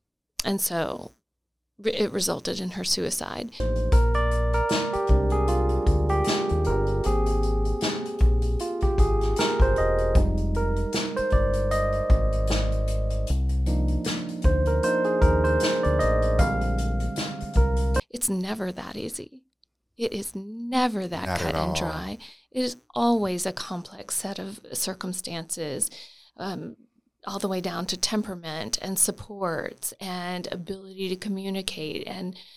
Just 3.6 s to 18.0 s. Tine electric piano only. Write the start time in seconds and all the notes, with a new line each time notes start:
Already playing: F3 A#3 D4 D#4 C5
3.93 A#4
4.15 D5
4.54 A#4
4.93 G4
5.09 G3 G#3 C4 D4
5.32 G#4
5.48 F4
6.10 G4
6.67 A#4
7.05 A#3 C4 G4 G#4
8.61 F4
8.83 G4
9.00 G#4
9.39 A#4
9.62 C5
9.78 D#5
10.16 G3 G#3 D#4
10.56 A#4
11.17 C5
11.33 D5
11.71 D#5
13.66 F3 A#3 D4 D#4
14.45 C5
14.67 A#4
14.84 F3 A#3 D4 D#4 C5
15.05 G#4
15.21 A#4
15.44 C5
15.83 D5
15.99 D#5
16.39 D3 G3 G#3 C4 F5
17.57 A#4
17.95 G3 G#3 C4 D4 C5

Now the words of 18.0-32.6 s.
It's never that easy. It is never that Not cut and dry. It is always a complex set of circumstances, um, all the way down to temperament and supports and ability to communicate and